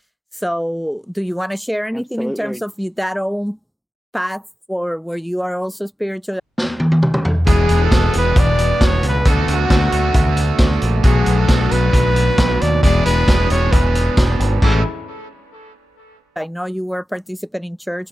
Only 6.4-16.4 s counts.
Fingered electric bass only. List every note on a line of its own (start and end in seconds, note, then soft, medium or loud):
7.47 7.64 E1 medium
7.70 7.87 E1 medium
7.92 8.09 E1 medium
8.15 8.32 E1 medium
8.36 8.71 E1 medium
8.81 8.99 E1 medium
9.03 9.21 C#2 medium
9.26 9.43 D2 medium
9.48 9.65 D2 medium
9.70 9.88 D2 medium
9.92 10.10 D2 medium
10.15 10.50 D2 medium
10.59 10.77 D2 medium
10.82 11.00 A#1 medium
11.05 11.22 B1 loud
11.27 11.44 B1 medium
11.49 11.67 B1 medium
11.72 11.89 B1 medium
11.94 12.29 B1 medium
12.38 12.56 B1 loud
12.62 12.79 D#2 medium
12.83 13.01 E1 medium
13.06 13.23 E1 medium
13.28 13.45 E1 medium
13.51 13.68 E1 medium
13.73 14.07 E1 medium
14.18 14.35 E1 medium
14.40 14.57 G#1 medium
14.62 14.83 A1 medium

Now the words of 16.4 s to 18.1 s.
I know you were participating in church.